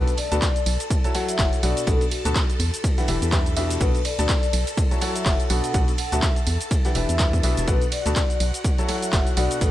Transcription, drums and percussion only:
0.07 closed hi-hat, shaker
0.17 open hi-hat, ride
0.32 closed hi-hat, shaker
0.42 kick, snare, clap, closed hi-hat, ride, shaker
0.56 closed hi-hat, shaker
0.66 open hi-hat, ride
0.80 closed hi-hat, ride, shaker
0.90 kick, closed hi-hat, ride, shaker
1.04 closed hi-hat, shaker
1.15 open hi-hat, ride
1.28 closed hi-hat, shaker
1.39 kick, snare, clap, closed hi-hat, ride, shaker
1.53 closed hi-hat, shaker
1.63 open hi-hat, ride
1.77 closed hi-hat, shaker
1.87 kick, closed hi-hat, ride, shaker
2.01 closed hi-hat, ride, shaker
2.11 open hi-hat, ride
2.25 closed hi-hat, shaker
2.35 kick, snare, clap, closed hi-hat, ride, shaker
2.50 closed hi-hat, shaker
2.59 open hi-hat, ride
2.74 closed hi-hat, shaker
2.84 kick, closed hi-hat, ride, shaker
2.98 snare, closed hi-hat, shaker
3.08 open hi-hat, ride
3.22 closed hi-hat, shaker
3.32 kick, snare, clap, closed hi-hat, ride, shaker
3.46 closed hi-hat, shaker
3.56 open hi-hat, ride
3.70 snare, closed hi-hat, shaker
3.81 kick, closed hi-hat, ride, shaker
3.95 closed hi-hat, shaker
4.05 open hi-hat, ride
4.19 closed hi-hat, shaker
4.29 kick, snare, clap, closed hi-hat, ride, shaker
4.43 closed hi-hat, shaker
4.53 open hi-hat, ride
4.67 closed hi-hat, ride, shaker
4.77 kick, closed hi-hat, ride, shaker
4.91 closed hi-hat, shaker
5.01 open hi-hat, ride
5.16 closed hi-hat, shaker
5.25 kick, snare, clap, closed hi-hat, ride, shaker
5.40 closed hi-hat, shaker
5.50 open hi-hat, ride
5.64 closed hi-hat, shaker
5.74 kick, closed hi-hat, ride, shaker
5.88 closed hi-hat, ride, shaker
5.98 open hi-hat, ride
6.12 closed hi-hat, shaker
6.22 kick, snare, clap, closed hi-hat, ride, shaker
6.36 closed hi-hat, shaker
6.47 open hi-hat, ride
6.61 closed hi-hat, shaker
6.71 kick, closed hi-hat, ride, shaker
6.84 snare, closed hi-hat, shaker
6.95 open hi-hat, ride
7.09 closed hi-hat, shaker
7.18 kick, snare, clap, closed hi-hat, ride, shaker
7.33 kick, closed hi-hat, shaker
7.43 open hi-hat, ride
7.57 snare, closed hi-hat, shaker
7.67 kick, closed hi-hat, ride, shaker
7.82 closed hi-hat, shaker
7.92 open hi-hat, ride
8.06 closed hi-hat, shaker
8.16 kick, snare, clap, closed hi-hat, ride, shaker
8.30 closed hi-hat, shaker
8.40 open hi-hat, ride
8.54 closed hi-hat, ride, shaker
8.64 kick, closed hi-hat, ride, shaker
8.78 closed hi-hat, shaker
8.88 open hi-hat, ride
9.02 closed hi-hat, shaker
9.13 kick, snare, clap, closed hi-hat, ride, shaker
9.27 closed hi-hat, shaker
9.37 open hi-hat, ride
9.51 closed hi-hat, shaker
9.61 kick, closed hi-hat, ride, shaker

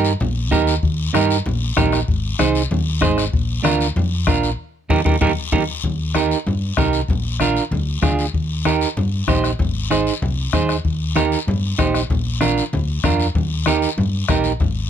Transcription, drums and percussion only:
0.04 short guiro
0.20 high conga, low conga, long guiro
0.52 high conga, low conga, short guiro
0.67 short guiro
0.83 bombo low, high conga, long guiro
1.14 bombo rim, high conga, short guiro
1.30 short guiro
1.46 high conga, low conga, long guiro
1.77 bombo low, bombo rim, high conga, low conga, short guiro
1.92 bombo rim, short guiro
2.08 bombo low, high conga, long guiro
2.39 bombo rim, high conga, short guiro
2.55 short guiro
2.71 high conga, low conga, long guiro
3.02 bombo low, bombo rim, high conga, low conga, short guiro
3.18 bombo rim, short guiro
3.33 bombo low, high conga, long guiro
3.65 bombo rim, high conga, short guiro
3.81 short guiro
3.96 high conga, low conga, long guiro
4.27 bombo low, bombo rim, high conga, short guiro
4.43 short guiro
4.90 bombo low, low conga, long guiro
5.06 bombo low, low conga, long guiro
5.21 bombo low, low conga, long guiro
5.52 bombo low, low conga, long guiro
5.84 bombo low, high conga, low conga, long guiro
6.15 bombo rim, high conga, short guiro
6.31 short guiro
6.47 high conga, low conga, long guiro
6.77 bombo low, bombo rim, high conga, low conga, short guiro
6.93 short guiro
7.08 bombo low, high conga, low conga, long guiro
7.40 bombo rim, high conga, short guiro
7.56 short guiro
7.72 high conga, low conga, long guiro
8.03 bombo low, bombo rim, high conga, low conga, short guiro
8.19 short guiro
8.34 bombo low, high conga, long guiro
8.65 bombo rim, high conga, short guiro
8.81 short guiro
8.97 high conga, low conga, long guiro
9.28 bombo low, bombo rim, high conga, low conga, short guiro
9.44 bombo rim, short guiro
9.59 bombo low, high conga, low conga, long guiro
9.91 bombo rim, high conga, short guiro
10.07 short guiro
10.22 high conga, low conga, long guiro
10.53 bombo low, bombo rim, high conga, low conga, short guiro
10.69 bombo rim, short guiro
10.85 bombo low, high conga, long guiro
11.16 bombo rim, high conga, short guiro
11.32 short guiro
11.48 high conga, low conga, long guiro
11.79 bombo low, bombo rim, high conga, short guiro
11.94 bombo rim, short guiro
12.10 bombo low, high conga, low conga, long guiro
12.41 bombo rim, high conga, short guiro
12.57 short guiro
12.73 high conga, low conga, long guiro
13.04 bombo low, bombo rim, high conga, short guiro
13.20 short guiro
13.35 bombo low, high conga, low conga, long guiro
13.66 bombo rim, high conga, short guiro
13.82 short guiro
13.98 high conga, low conga, long guiro
14.28 bombo low, bombo rim, high conga, low conga, short guiro
14.44 short guiro
14.60 bombo low, high conga, low conga, long guiro

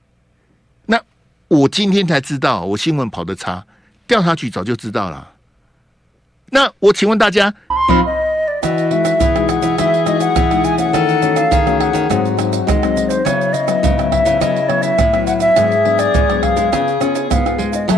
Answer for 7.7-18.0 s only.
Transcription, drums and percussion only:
7.89 surdo
8.63 pandeiro, tamborim, shaker, surdo
8.78 pandeiro, shaker
8.91 pandeiro
9.05 pandeiro, tamborim, shaker
9.20 pandeiro, shaker, surdo
9.36 pandeiro, tamborim, shaker
9.49 pandeiro, tamborim, shaker
9.62 pandeiro, shaker
9.78 pandeiro, tamborim, shaker, surdo
9.94 pandeiro, shaker
10.06 pandeiro, tamborim, shaker
10.20 pandeiro, shaker
10.36 pandeiro, tamborim, shaker, surdo
10.51 pandeiro, tamborim, shaker
10.64 pandeiro, shaker
10.78 pandeiro, shaker
10.94 pandeiro, tamborim, shaker, surdo
11.09 pandeiro, shaker
11.22 pandeiro, shaker
11.36 pandeiro, tamborim, shaker
11.52 pandeiro, shaker, surdo
11.67 pandeiro, tamborim, shaker
11.80 pandeiro, tamborim
11.95 pandeiro, shaker
12.11 pandeiro, tamborim, shaker, surdo
12.25 pandeiro, shaker
12.39 pandeiro, tamborim, shaker
12.53 pandeiro, shaker
12.68 pandeiro, tamborim, shaker, surdo
12.83 pandeiro, tamborim, shaker
12.97 pandeiro, shaker
13.10 pandeiro, shaker
13.26 pandeiro, tamborim, shaker, surdo
13.41 pandeiro, shaker
13.54 pandeiro, shaker
13.68 pandeiro, tamborim, shaker
13.84 pandeiro, shaker, surdo
13.99 pandeiro, tamborim, shaker
14.12 pandeiro, tamborim, surdo
14.26 pandeiro, shaker
14.41 pandeiro, tamborim, shaker, surdo
14.56 pandeiro, shaker
14.69 pandeiro, tamborim
14.83 pandeiro, shaker
14.99 pandeiro, tamborim, shaker, surdo
15.14 pandeiro, tamborim, shaker
15.27 pandeiro, shaker
15.40 pandeiro, shaker
15.56 pandeiro, tamborim, shaker, surdo
15.72 pandeiro, shaker
15.85 pandeiro
15.99 pandeiro, tamborim, shaker
16.15 pandeiro, shaker, surdo
16.30 pandeiro, tamborim, shaker
16.43 pandeiro, tamborim, surdo
16.57 pandeiro, shaker
16.73 pandeiro, tamborim, shaker, surdo
16.88 pandeiro, shaker
17.01 pandeiro, tamborim, shaker
17.15 pandeiro, shaker
17.31 pandeiro, tamborim, shaker, surdo
17.46 pandeiro, tamborim, shaker
17.59 pandeiro
17.73 pandeiro, shaker
17.89 pandeiro, tamborim, shaker, surdo

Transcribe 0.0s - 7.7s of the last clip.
那我今天才知道，我新闻跑得差，调查局早就知道了。那我请问大家，